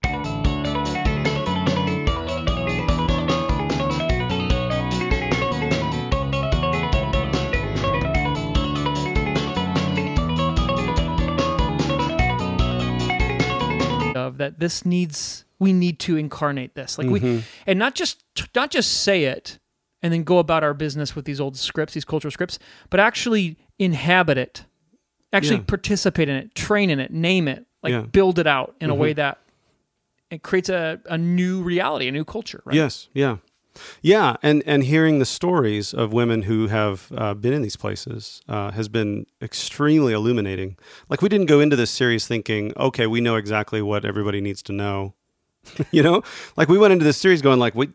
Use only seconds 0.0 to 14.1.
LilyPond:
<<
  \new Staff \with { instrumentName = "Clean electric guitar" } { \time 5/4 \key d \lydian \tempo 4 = 148 fis'16 b'16 a'8 cis''8 d''16 b'8 fis'16 a'16 gis'16 a'16 cis''16 b'16 a'16 cis''16 b'16 a'8 | d''16 b'16 cis''16 e''16 d''16 cis''16 gis'16 b'16 d''16 b'16 cis''16 d''16 cis''8 b'16 gis'8 cis''16 b'16 e''16 | fis'16 b'16 a'8 cis''8 dis''16 b'8 fis'16 a'16 gis'16 a'16 cis''16 b'16 a'16 cis''16 b'16 a'8 | cis''16 b'16 cis''16 e''16 d''16 cis''16 gis'16 b'16 cis''16 b'16 cis''16 d''16 cis''8 b'16 gis'8 cis''16 b'16 e''16 |
fis'16 b'16 a'8 cis''8 d''16 b'8 fis'16 a'16 gis'16 a'16 cis''16 b'16 a'16 cis''16 b'16 a'8 | d''16 b'16 cis''16 e''16 d''16 cis''16 gis'16 b'16 d''16 b'16 cis''16 d''16 cis''8 b'16 gis'8 cis''16 b'16 e''16 | fis'16 b'16 a'8 cis''8 dis''16 b'8 fis'16 a'16 gis'16 a'16 cis''16 b'16 a'16 cis''16 b'16 a'8 | }
  \new Staff \with { instrumentName = "Clean electric guitar" } { \time 5/4 \key d \lydian << { r8 e'8 fis'8 a4 a8 e'16 fis'16 a4 e'8 | r8 e'8 gis'8 d'4 d'8 gis'8 d'4 e'8 | r8 cis'16 dis'16 fis'8 cis'4 cis'8 fis'8 cis'4. | r8 cis'8 fis'8 a4 a8 fis'8 a4.~ |
a8 e'8 e'16 fis'16 a4 a8 fis'8 a4 cis'16 e'16 | r8 e'8 gis'8 d'4 d'8 gis'8 d'4 e'8 | r8 dis'8 e'16 fis'16 cis'4 cis'8 fis'8 cis'4 dis'8 | } \\ { d2 fis2 d4 | e,2 e2 e,4 | b,2 fis2 a,8 b,8 | cis2 e2 b,8 cis8 |
d2 fis2 d4 | e,2 e2 e,4 | b,2 fis2 b,4 | } >> }
  \new Staff \with { instrumentName = "Fingered electric bass" } { \clef bass \time 5/4 \key d \lydian d,8 a,,8 d,4. d,4 fis,4. | e,4 b,,4 e,8 e,4 d,4. | b,,8 fis,8 b,,4. b,,4 dis,4. | cis,4 e,4 cis,8 cis,4 gis,,4. |
d,8 a,,8 d,4. d,4 fis,4. | e,4 b,,4 e,8 e,4 d,4. | b,,8 fis,8 b,,4. b,,4 dis,4. | }
  \new DrumStaff \with { instrumentName = "Drums" } \drummode { \time 5/4 <hh bd>8 hh8 <hh bd>8 hh8 hh8 <hh bd>8 <hh sn>8 hh8 <hh sn>8 hh8 | <hh bd>8 hh8 <hh bd>8 hh8 <hh bd>8 <hh bd sn>8 <hh sn>8 <hh bd>8 <hh sn>8 <hh sn>8 | <hh bd>8 hh8 <hh bd>8 hh8 hh8 <hh bd sn>8 <hh sn>8 hh8 <hh sn>8 hh8 | <hh bd>8 hh8 <hh bd>8 hh8 <hh bd>8 <hh bd>8 <hh sn>8 <hh bd>8 \tuplet 3/2 { sn8 toml8 tomfh8 } |
<hh bd>8 hh8 <hh bd>8 hh8 hh8 <hh bd>8 <hh sn>8 hh8 <hh sn>8 hh8 | <hh bd>8 hh8 <hh bd sn>8 hh8 <hh bd>8 <hh bd>8 <hh sn>8 <hh bd>8 <hh sn>8 <hh sn>8 | <hh bd>8 hh8 <hh bd sn>8 hh8 hh8 <hh bd>8 <hh sn>8 hh8 <hh sn>8 hh8 | }
>>